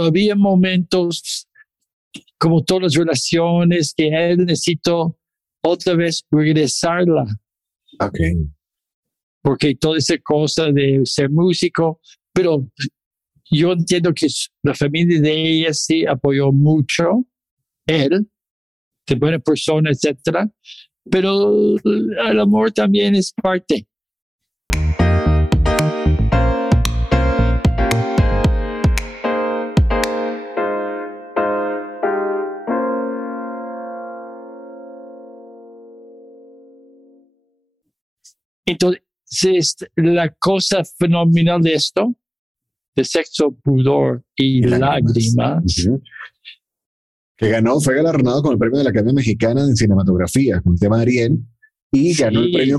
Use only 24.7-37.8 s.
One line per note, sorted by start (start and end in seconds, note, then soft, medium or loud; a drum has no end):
24.73 24.91 D#2 medium
24.73 finger snap loud
24.99 25.17 F2 loud
24.99 25.35 A#3 medium
24.99 25.35 D#4 medium
24.99 25.35 G4 medium
24.99 25.35 D#5 loud
25.26 25.44 D#2 loud
25.52 25.70 D#2 loud
25.52 kick medium
25.65 26.01 A#3 loud
25.65 26.01 D#4 medium
25.65 26.02 G4 medium
25.65 26.02 D#5 loud
25.79 25.88 D#3 loud
25.79 finger snap loud
26.06 26.15 D#2 medium
26.19 26.28 A1 medium
26.32 26.50 A#1 loud
26.32 26.75 A#3 medium
26.32 26.75 C#4 medium
26.32 26.75 F4 medium
26.32 26.75 C5 medium
26.72 26.81 A#2 medium
26.72 kick medium
26.85 27.03 A#1 medium
26.85 finger snap loud
27.11 27.30 C2 medium
27.11 27.47 A#3 loud
27.11 27.47 C#4 medium
27.11 27.48 F4 medium
27.11 27.48 C5 loud
27.38 27.56 A#1 loud
27.65 27.83 A#1 medium
27.65 27.89 F5 medium
27.65 kick medium
27.78 28.14 A#3 medium
27.78 28.14 C#4 medium
27.78 28.14 F4 medium
27.78 28.14 G4 loud
27.91 28.00 A#2 loud
27.91 finger snap loud
28.18 28.27 G#1 loud
28.18 29.03 A#3 medium
28.18 29.03 D#4 medium
28.18 29.03 G#4 medium
28.18 29.03 C5 loud
28.18 28.43 G#5 medium
28.18 kick medium
28.31 28.40 G1 medium
28.44 kick loud
28.84 kick medium
28.98 finger snap loud
29.24 29.60 A#3 medium
29.24 29.60 D#4 medium
29.24 29.60 G#4 medium
29.24 29.60 C5 loud
29.77 kick medium
29.90 30.26 A#3 medium
29.90 30.26 D#4 medium
29.90 30.26 G#4 medium
29.90 30.26 C5 loud
30.04 finger snap loud
30.57 31.00 G#3 medium
30.57 31.00 D#4 medium
30.57 31.00 F4 medium
30.57 31.00 C5 medium
31.36 31.72 G#3 medium
31.36 31.72 D#4 medium
31.36 31.72 F4 medium
31.36 31.72 C5 loud
32.03 32.39 G#3 medium
32.03 32.39 D#4 medium
32.03 32.39 F4 medium
32.03 32.39 G4 medium
32.67 37.13 A#3 medium
32.67 37.15 C#4 medium
32.67 37.16 F4 medium
32.71 37.17 C5 medium